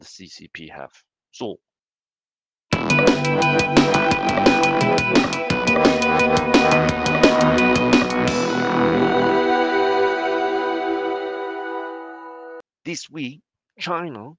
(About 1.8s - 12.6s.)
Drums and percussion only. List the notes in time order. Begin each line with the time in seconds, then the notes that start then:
2.73 kick, closed hi-hat
2.90 closed hi-hat
2.99 cross-stick
3.07 snare, closed hi-hat
3.25 closed hi-hat
3.42 closed hi-hat
3.59 kick, closed hi-hat
3.77 snare, closed hi-hat
3.94 closed hi-hat
4.11 kick, closed hi-hat
4.29 kick, closed hi-hat
4.37 cross-stick
4.46 snare, closed hi-hat
4.63 closed hi-hat
4.81 closed hi-hat
4.98 kick, closed hi-hat
5.15 snare, closed hi-hat
5.24 kick, cross-stick
5.33 closed hi-hat
5.50 kick, closed hi-hat
5.67 closed hi-hat
5.76 cross-stick
5.85 snare, closed hi-hat
6.02 closed hi-hat
6.19 closed hi-hat
6.37 kick, closed hi-hat
6.54 snare, closed hi-hat
6.71 closed hi-hat
6.89 kick, closed hi-hat
7.06 kick, closed hi-hat
7.15 cross-stick
7.23 snare, closed hi-hat
7.41 closed hi-hat
7.58 closed hi-hat
7.76 kick, closed hi-hat
7.93 snare, closed hi-hat
8.02 kick, cross-stick
8.10 closed hi-hat
8.28 kick, crash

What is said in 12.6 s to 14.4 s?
this week, China